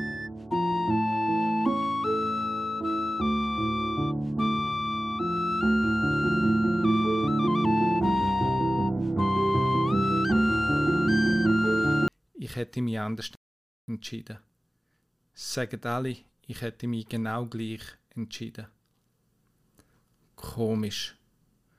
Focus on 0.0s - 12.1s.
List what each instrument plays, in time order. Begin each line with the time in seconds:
Already playing: upright piano D2 A2 D3 A3, tin whistle A6
0.51 upright piano F3, tin whistle A#5
0.87 upright piano A2, tin whistle A5
1.28 upright piano E3
1.66 upright piano C#4, tin whistle C#6
2.04 upright piano A4, tin whistle E6
2.80 upright piano E4, tin whistle E6
3.19 upright piano D2, tin whistle D6
3.58 upright piano A2
3.97 upright piano D3
4.37 upright piano A3, tin whistle D6
5.19 upright piano F3, tin whistle E6
5.61 upright piano D2, tin whistle F6
5.83 upright piano A2
6.03 upright piano D3
6.23 upright piano F3
6.43 upright piano A2
6.64 upright piano F3
6.83 upright piano A2, tin whistle D6
7.04 upright piano A4
7.23 upright piano D3
7.28 tin whistle E6
7.39 tin whistle D6
7.43 upright piano F3
7.48 tin whistle C6
7.55 tin whistle D6
7.63 upright piano A2, tin whistle A5
7.80 upright piano F3
8.01 upright piano C2, tin whistle A#5
8.21 upright piano G2
8.41 upright piano C3
8.60 upright piano E3
8.78 upright piano G2
8.97 upright piano E3
9.16 upright piano G2, tin whistle C6
9.36 upright piano G4
9.54 upright piano C3
9.74 upright piano E3
9.92 upright piano G2, tin whistle E6
10.10 upright piano E3
10.25 tin whistle G6
10.29 upright piano D2, tin whistle F6
10.49 upright piano A2
10.69 upright piano D3
10.87 upright piano F3
11.06 upright piano A2, tin whistle G6
11.26 upright piano F3
11.39 tin whistle G6
11.44 upright piano A2, tin whistle F6
11.63 upright piano A4
11.84 upright piano D3
12.02 upright piano F3